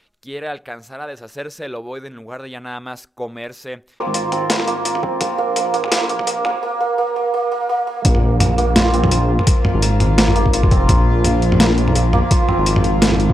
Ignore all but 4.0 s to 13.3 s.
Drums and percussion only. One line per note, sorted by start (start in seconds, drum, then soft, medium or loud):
4.14 closed hi-hat medium
4.32 closed hi-hat soft
4.32 mid tom medium
4.50 snare loud
4.50 closed hi-hat medium
4.60 mid tom medium
4.68 closed hi-hat soft
4.85 closed hi-hat medium
4.95 mid tom medium
5.03 kick loud
5.21 kick loud
5.21 closed hi-hat medium
5.21 mid tom medium
5.56 closed hi-hat medium
5.56 mid tom medium
5.74 closed hi-hat soft
5.84 mid tom medium
5.92 snare loud
5.92 closed hi-hat medium
6.09 closed hi-hat soft
6.19 kick medium
6.19 mid tom medium
6.27 closed hi-hat medium
6.45 mid tom medium
8.05 kick loud
8.05 closed hi-hat medium
8.15 mid tom medium
8.40 closed hi-hat medium
8.40 mid tom medium
8.58 closed hi-hat soft
8.76 snare loud
8.76 closed hi-hat medium
8.76 mid tom medium
8.94 closed hi-hat soft
9.04 mid tom medium
9.11 closed hi-hat medium
9.39 mid tom medium
9.47 kick loud
9.47 closed hi-hat medium
9.65 mid tom medium
9.82 closed hi-hat medium
10.00 closed hi-hat soft
10.00 mid tom medium
10.18 snare loud
10.18 closed hi-hat medium
10.28 mid tom medium
10.36 closed hi-hat soft
10.46 kick medium
10.53 closed hi-hat medium
10.63 kick medium
10.63 mid tom medium
10.71 kick loud
10.71 closed hi-hat soft
10.89 kick loud
10.89 closed hi-hat medium
10.89 mid tom medium
11.24 closed hi-hat medium
11.24 mid tom soft
11.42 closed hi-hat soft
11.52 mid tom medium
11.60 snare loud
11.60 closed hi-hat medium
11.78 closed hi-hat soft
11.88 mid tom medium
11.95 closed hi-hat medium
12.13 mid tom medium
12.31 kick loud
12.31 closed hi-hat medium
12.49 mid tom medium
12.66 closed hi-hat medium
12.76 mid tom medium
12.84 closed hi-hat soft
13.02 snare loud
13.02 closed hi-hat medium
13.12 mid tom soft
13.20 closed hi-hat soft
13.30 kick medium